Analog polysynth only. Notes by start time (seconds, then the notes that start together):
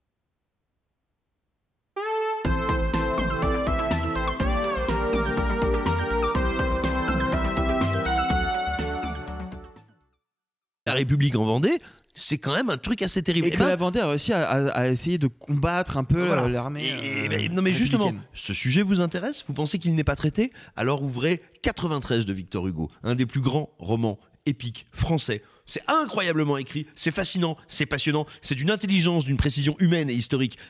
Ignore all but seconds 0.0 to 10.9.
2.44 C4 E4 A4
2.93 C4 E4 A4
3.30 C4 E4 A4
3.67 C4 E4 A4
4.03 C4 E4 A4
4.40 A#3 D4 G4
4.88 A#3 D4 G4
5.25 A#3 D4 G4
5.62 A#3 D4 G4
5.98 A#3 D4 G4
6.35 C4 E4 G4
6.84 C4 E4 A4
7.20 C4 E4 A#4
7.57 C4 E4 G4
7.94 C4 E4 A#4
8.30 D4 F#4 A4
8.79 D4 F#4 A4
9.15 D4 F#4 A4
9.52 D4 F#4 A4
9.88 D4 F#4 A4